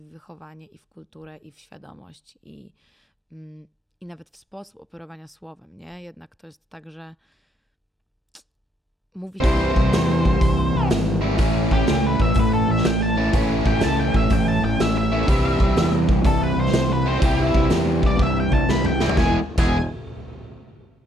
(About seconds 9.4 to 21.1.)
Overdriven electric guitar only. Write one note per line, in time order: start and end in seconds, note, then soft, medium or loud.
9.43 11.21 C3 medium
9.43 11.22 E3 medium
9.43 11.21 G3 medium
9.43 11.21 C4 medium
9.43 11.21 E4 loud
11.21 11.37 C3 medium
11.21 11.37 E3 medium
11.21 11.38 G3 medium
11.21 11.38 C4 medium
11.21 11.39 E4 medium
11.38 13.15 A2 medium
11.38 13.17 E3 medium
11.38 13.16 A3 medium
11.38 13.16 C#4 medium
11.38 13.17 E4 medium
13.17 13.32 A2 medium
13.17 13.34 E3 medium
13.17 13.33 A3 medium
13.17 13.33 C#4 medium
13.17 13.35 E4 medium
13.34 15.10 A2 medium
13.34 15.13 E3 medium
13.34 15.11 A3 medium
13.34 15.11 C#4 medium
13.34 15.11 E4 medium
15.12 15.27 A2 medium
15.12 15.28 E3 medium
15.12 15.28 A3 medium
15.12 15.28 C#4 medium
15.12 15.29 E4 medium
15.27 17.04 C3 medium
15.27 17.08 E3 medium
15.27 17.05 G3 medium
15.27 17.05 C4 medium
15.27 17.06 E4 medium
17.06 17.21 C3 medium
17.06 17.23 E3 medium
17.06 17.23 G3 medium
17.06 17.22 C4 medium
17.06 17.24 E4 medium
17.22 18.99 C3 medium
17.22 18.99 E3 medium
17.22 18.99 G3 medium
17.22 18.99 C4 medium
17.22 18.99 E4 loud
19.01 19.17 C3 medium
19.01 19.17 E3 medium
19.01 19.17 G3 medium
19.01 19.16 C4 medium
19.01 19.16 E4 medium
19.19 19.38 E3 medium
19.19 19.38 G#3 medium
19.19 19.38 B3 medium
19.19 19.38 E4 loud
19.19 19.38 G#4 loud
19.58 19.76 E3 medium
19.58 19.76 G#3 medium
19.58 19.76 B3 loud
19.58 19.76 E4 loud
19.58 19.76 G#4 loud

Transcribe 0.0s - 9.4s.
w wychowanie, i w kulturę, i w świadomość, i, mm, i nawet w sposób operowania słowem. Nie? Jednak to jest tak, że mówi